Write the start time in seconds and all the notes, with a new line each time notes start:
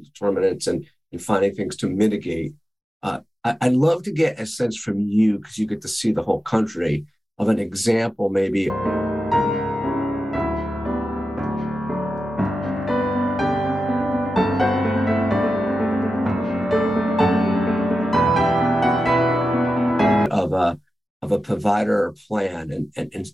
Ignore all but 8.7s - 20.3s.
Already playing: C1 C2 C5 C6
8.84 G3 A3 D#4
9.32 C#1 C#2 A#4 A#5
9.83 G3 C#4 E4
10.33 D1 D2 E4 E5
10.85 G3 B3 D4 D5
11.37 D1 D2
11.89 F#3 A3 D4
12.38 G1 G2
12.51 D4
12.64 C4
12.76 D4
12.88 B3 D4 B4 D5
13.02 D4
13.15 B3
13.27 D4
13.39 D3 G4 D5 G5
13.53 D4
13.64 C4
13.77 D4
13.88 B3
14.00 D4
14.13 B3
14.25 D4
14.36 G1 G2 A4 A5
14.49 C4
14.60 B3 F#4 C5 F#5
14.73 C4
14.85 A3
14.96 C4
15.07 A3 E4 E5
15.20 C4
15.31 G2 D4 D5
15.43 A3
15.56 G3
15.67 C4
15.80 A3
15.91 C4
16.03 A3
16.14 C4
16.25 F#1 F#2
16.37 D4
16.49 C4
16.60 D4
16.71 A3 D4 A4 D5
16.84 D4
16.96 A3
17.08 D4
17.19 F#2 A4 F#5 A5
17.32 A3
17.44 G3
17.56 D4
17.67 A3
17.79 D4
17.90 A3
18.02 D4
18.13 E1 E2 B4 B5
18.26 E4
18.36 D4 G4 E5 G5
18.49 E4
18.62 B3
18.73 E4
18.82 B3 F#4 F#5
18.95 E4
19.06 B2 E4 B4 E5
19.18 E4
19.29 D4
19.41 E4
19.53 B3
19.65 E4
19.76 B3
19.88 E4
19.99 G#1 G#2 G#4 E5 G#5
20.12 E4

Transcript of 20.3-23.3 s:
of a of a provider or plan and, and, and